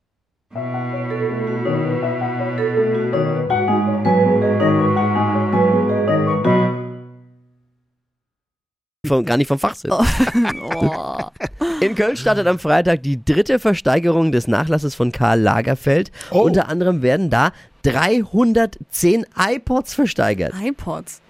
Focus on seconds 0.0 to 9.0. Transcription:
0.55 B2 E4 E5
0.74 F#5
0.93 C#5
1.10 A4
1.29 A3 A4
1.47 F#4
1.65 D#3 D#4 C#5
1.84 B4
2.03 E5
2.21 F#5
2.40 C#5
2.58 A4
2.77 A3 A4
2.95 F#4
3.13 D#3 D#4 C#5
3.32 B4
3.50 G#2 F#4 F#5
3.68 G#3 D#4 G#5
3.87 C#5
4.05 F#3 B4 G#5
4.24 B3 G#4
4.41 G#4 D#5
4.60 D#3 D#4 C#5 D#5
4.78 B4 C#6
4.96 F#4 F#5
5.15 G#3 D#4 G#5
5.34 C#5
5.53 F#3 B4 G#5
5.71 B3 G#4
5.89 G#4 D#5
6.07 D#3 D#4 C#5 D#5
6.26 B4 C#6
6.44 B2 F#3 F#4 D#5 B5

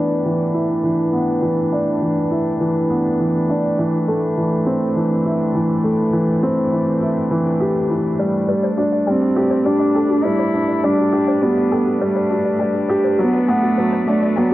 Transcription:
Already playing: E3 A3 B3 D4 B4 G5
0.10 shaker
0.25 E3, shaker
0.40 shaker
0.54 E4, shaker
0.84 E3, shaker
0.99 shaker
1.13 B3, shaker
1.28 shaker
1.42 E3, shaker
1.57 shaker
1.72 D4, shaker
1.87 shaker
2.02 E3, shaker
2.17 shaker
2.31 E4, shaker
2.47 shaker
2.61 E3, shaker
2.76 shaker
2.90 B3, shaker
3.05 shaker
3.20 E3, shaker
3.34 shaker
3.49 D4, shaker
3.63 shaker
3.78 E3, shaker
3.93 shaker
4.07 A3, shaker
4.22 shaker
4.38 E3, shaker
4.52 shaker
4.66 C4, shaker
4.81 shaker
4.96 E3, shaker
5.11 shaker
5.25 E4, shaker
5.41 shaker
5.55 E3, shaker
5.71 shaker
5.84 A3, shaker
5.99 shaker
6.13 E3, shaker
6.29 shaker
6.43 C4, shaker
6.58 shaker
6.72 E3, shaker
6.87 shaker
7.02 E4, shaker
7.17 shaker
7.31 E3, shaker
7.47 shaker
7.60 G4, shaker
7.76 shaker
7.90 E3, shaker
8.05 shaker
8.19 G3, shaker
8.34 shaker
8.48 G3 B4, shaker
8.54 D4
8.63 C5, shaker
8.77 D4 F#4, shaker
8.92 D5, shaker
9.07 G3 C4 G5, shaker
9.21 F#4, shaker
9.36 G4 B4, shaker
9.51 C5, shaker
9.65 G3 D4 F#4, shaker
9.79 D5, shaker
9.95 A4 G5, shaker
10.09 F#4, shaker
10.24 G3 E4 B4, shaker
10.38 C5, shaker
10.54 D4 F#4, shaker
10.69 D5, shaker
10.83 G3 D4 G5, shaker
10.98 F#4, shaker
11.13 G4 B4, shaker
11.27 C5, shaker
11.42 G3 B3 F#4, shaker
11.57 D5, shaker
11.72 A4 G5, shaker
11.87 F#4, shaker
12.01 G3 A3 B4, shaker
12.16 C5, shaker
12.30 D4 F#4, shaker
12.45 D5, shaker
12.59 G3 G5, shaker
12.74 F#4, shaker
12.88 G4 B4, shaker
13.04 C5, shaker
13.18 F#3 B3 F#4, shaker
13.34 D5, shaker
13.48 A3 B3 G5, shaker
13.62 F#4, shaker
13.77 F#3 B4, shaker
13.93 B4, shaker
14.07 A3 D4 F#4, shaker
14.22 D5, shaker
14.36 F#3 B3 G5, shaker

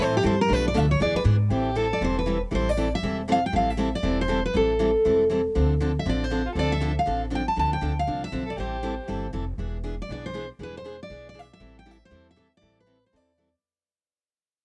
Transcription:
0.00 A2 E3 G3 C4 E4 A4 C5
0.17 G4
0.23 G2 E3 G3 C4 E4 A4 C5
0.41 A#4
0.48 B1 B2 F3 A3 D4 A4
0.53 B4
0.68 D5
0.74 D2 B2 F3 A3 D4 A4 E5
0.91 C#5
1.00 E2 E3 B3 D4 G#4 D5
1.14 B4, muted upright bass stroke
1.24 G#2 E3 B3 D4 G#4
1.50 A1 E3 G3 C4 E4 G4 A4
1.75 E3 G3 C4 E4 A4
1.93 D5
2.01 E1 E3 G3 C4 E4 A4 C5
2.19 B4
2.26 E3 G3 C4 E4 A4
2.51 A1 E3 G3 C4 E4 A4
2.55 C5
2.69 D5
2.77 E3 G3 C4 E4 A4
2.95 E5
3.03 E1 E3 G3 C4 E4 A4
3.28 E3 G3 C4 E4 A4
3.32 F5
3.46 G5
3.52 A1 E3 G3 C4 E4 A4 F5
3.70 E5
3.77 E3 G3 C4 E4 A4
3.95 D5
4.03 E1 E3 G3 C4 E4 A4
4.21 C5
4.28 E3 G3 C4 E4 A4
4.46 B4
4.54 A1 E3 G3 C4 E4 A4
4.79 E3 G3 C4 E4 A4
5.05 E1 E3 G3 C4 E4 A4
5.30 E3 G3 C4 E4 A4
5.55 D2 D3 F3 C4 D4 A4
5.80 D3 F3 C4 D4 A4
5.99 E5
6.05 A1 D3 F3 C4 D4 A4
6.09 D5
6.24 C5
6.30 D3 F3 C4 D4 A4
6.46 F4
6.55 D2 D3 F3 C4 D4 A4
6.59 D5
6.72 E5
6.80 D3 F3 C4 D4 A4
6.99 F5
7.06 A1 D3 F3 C4 D4 A4
7.30 D3 F3 C4 D4 A4
7.35 G5
7.48 A5
7.56 D2 D3 F3 C4 D4 A4 A5
7.73 G5
7.81 D2 D3 F3 C4 D4 A4
7.99 F5
8.07 C2 D3 F3 C4 D4 A4
8.24 E5
8.32 B1 D3 F3 C4 D4 A4
8.46 A4 D5
8.57 A1 E3 G3 C4 E4 G4 A4 C5
8.83 E3 G3 C4 E4 A4
9.08 G1 E3 G3 C4 E4 A4
9.33 F1 E3 G3 C4 E4 A4
9.58 E1 E3 B3 D4 G#4
9.84 E3 B3 D4 G#4
10.02 D5
10.09 B1 E3 B3 D4 G#4 D5
10.26 C5
10.34 E3 B3 D4 G#4
10.59 E1 E3 B3 D4 G#4
10.63 B4
10.77 C5
10.84 E3 B3 D4 G#4
11.03 D5
11.10 B1 E3 B3 D4 G#4
11.29 D5
11.34 E3 B3 D4 G#4
11.39 E5
11.53 E5
11.60 A1 E3 G3 C4 E4 A4
11.79 G5
11.86 E3 G3 C4 E4 A4
11.91 E5
12.05 C5
12.11 E2 E3 G3 C4 E4 A4
12.31 E5
12.36 E3 G3 C4 E4 A4
12.57 D5
12.61 A1 E3 G3 C4 E4 A4
12.80 B4
12.86 E3 G3 C4 E4 A4
13.06 C5
13.12 E2 E3 G3 C4 E4 A4 D5
13.38 E3 G3 C4 E4 A4

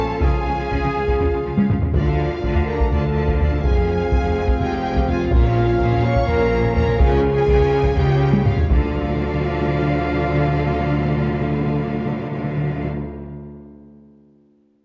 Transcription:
Already playing: F3 C#4 F4 A4 F5 A5
0.09 A#2 A#3
0.21 C#2 C#3 C#4 G#4 F5 G#5, taiko
0.46 C#2 C#3 G#3
0.58 C#3 F3
0.70 C#2 C#3 C#4, taiko
0.83 C#3 F3
0.95 C#2 C#3 G#3
1.08 C#3 C#4, taiko
1.20 C#2 C#3 F3, taiko low
1.33 C#3 G#3
1.46 C#2 C#3 F3
1.58 C#3 C#4, taiko high
1.70 C#2 C#3 F3, taiko low-mid
1.82 C#3 G#3, taiko low
1.94 D2 D3 F3 D4 F4 D5 F5, taiko
2.06 A3 D4 F5
2.18 F3 F4 D5
2.30 A3 D4 F5
2.42 D2 D3 F3 F4 D5, taiko
2.54 A3 D4 F5, taiko low
2.66 F3 F4 A#4 D5 A#5
2.78 A3 D4 F5, taiko
2.90 D2 D3 F3 F4 A4 D5 A5, taiko low
3.03 A3 D4 F5
3.15 F3 F4 D5
3.27 A3 D4 F5, taiko
3.38 F3 F4 A4 D5 A5, taiko low
3.50 A3 D4 F5, taiko low
3.62 F1 F2 G#3 C4 F4 G#4 G#5, taiko
3.74 F3 G#4 F5
3.87 G#3 F4 G#5
4.00 F3 G#4 F5
4.10 F1 F2 G#3 F4 G#5, taiko
4.23 F3 G#4 F5, taiko low
4.35 G#3 F4 G#5
4.47 F3 G#4 F5, taiko
4.59 F1 F2 G#3 F4 G4 G5 G#5, taiko low
4.71 F3 G#4 F5
4.84 G#3 F4 G#5
4.96 F3 G#4 F5, taiko
5.07 G#3 F4 F5 G#5, taiko low
5.20 F3 G#4 F5, taiko low
5.31 A#1 A#2 F3 A#3 C#4 F4 A#4 F5, taiko
5.44 F3 C#4 C#5
5.56 A#3 F4 A#4
5.67 F3 C#4 C#5
5.78 A#1 A#2 A#3 F4 A#4, taiko
5.91 F3 C#4 C#5, taiko low
6.01 A#3 F4 A#4 C#5 C#6
6.14 F3 C#4 C#5, taiko
6.25 A#1 A#2 A#3 F4 A#4 A#5, taiko low
6.37 F3 C#4 C#5
6.49 A#3 F4 A#4
6.62 F3 C#4 C#5, taiko
6.73 A#3 F4 A#4 A#5, taiko low
6.85 F3 C#4 C#5, taiko low
6.97 C#2 C#3 G#3 F4 G#4 F5 G#5, taiko
7.09 F3 G#4 C#5
7.22 G#3 F4 F5
7.33 F3 G#4 C#5
7.46 C#2 C#3 G#3 F4 F5, taiko
7.58 F3 G#4 C#5, taiko low
7.71 G#3 F4 F5
7.83 F3 G#4 C#5, taiko
7.96 C#2 C#3 G#3 F4 G4 F5 G5, taiko low
8.08 F3 G#4 C#5
8.19 G#3 F4 F5
8.33 F3 G#4 C#5, taiko high
8.44 G#3 F4 F5, taiko low-mid
8.57 F3 G#4 C#5, taiko low
8.69 D2 D3 F3 D4 F4 A4 D5 F5, taiko
8.77 D3
8.84 D3
8.90 D3
8.97 D3
9.03 D3
9.09 D3
9.15 D3
9.21 D3
9.28 D3
9.34 D3
9.41 D3
9.47 D3
9.54 D3
9.61 D3
9.68 D3
9.75 D3
9.81 D3
9.87 D3
9.94 D3
10.00 D3
10.07 D3
10.14 D3
10.21 D3
10.27 D3
10.34 D3
10.41 D3
10.47 D3
10.53 D3
10.60 D3
10.66 D3
10.72 D3
10.79 D3
10.85 D3
10.91 D3
10.98 D3
11.04 D3
11.10 D3
11.16 D3
11.22 D3
11.28 D3
11.34 D3
11.40 D3
11.46 D3
11.53 D3
11.59 D3
11.66 D3
11.73 D3
11.79 D3
11.86 D3
11.93 D3
11.99 D3
12.05 D3
12.12 D3
12.18 D3
12.25 D3
12.31 D3
12.38 D3
12.44 D3
12.50 D3
12.57 D3
12.64 D3
12.70 D3
12.77 D3
12.83 D3

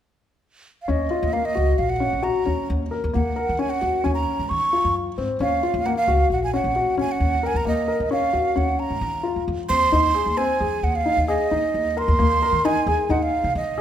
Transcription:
0.82 F5
0.88 D#2 C#4 D#5
1.11 F4
1.23 D#2
1.33 A#3 F5
1.45 D#5
1.55 C#2 F#4
1.78 A#1 F5
1.90 F#5
2.00 C#4
2.13 A#1
2.23 F#4 A#5
2.46 D#2 C#4
2.70 D#2
2.91 A#4
3.04 D#2
3.13 D#2 A#3 F#5
3.36 A#4
3.49 D#3
3.59 C#4 G#5
3.70 F#5
3.81 D#2 F#4
4.04 D#2 C#4 G#5
4.15 A#5
4.39 G#2
4.49 D#3 C#6
4.73 F4
4.85 F#2
5.18 G#2 C4
5.40 D#2 C#4 F5
5.63 F4
5.74 D#2
5.86 A#3 F#5
5.97 F5
6.08 C#2 F#4
6.30 A#1 F#5
6.44 G#5
6.54 C#4 F#5
6.64 A#1
6.76 F#4
6.97 D#2 C#4 G#5
7.12 F#5
7.20 D#2
7.43 A#4 G#5
7.54 D#2 A#5
7.65 D#2 A#3 D#5
7.88 A#4
8.00 D#3
8.11 C#4 F5
8.33 D#2 F#4
8.56 D#2 C#4 F#5
8.79 A#5
8.90 G#2
9.01 D#3
9.23 F4
9.36 F#2
9.48 F2
9.69 D#2 C4 C6
9.92 D#2 D#4
10.15 G#4
10.26 D#2
10.37 C4 G#5
10.60 F2 G#4
10.83 D#2 F#5
10.96 F5
11.06 D#4
11.17 D#2
11.28 G#4 D#5
11.51 D#2 D#4
11.74 D#2
11.97 A#4 C6
12.08 D#2
12.19 D#2 A#3
12.42 A#4
12.52 D#3
12.65 D#4 G#5
12.87 D#2 G#4
13.09 D#2 D#4 F#5
13.23 F5
13.44 C3
13.55 D#3 D#5

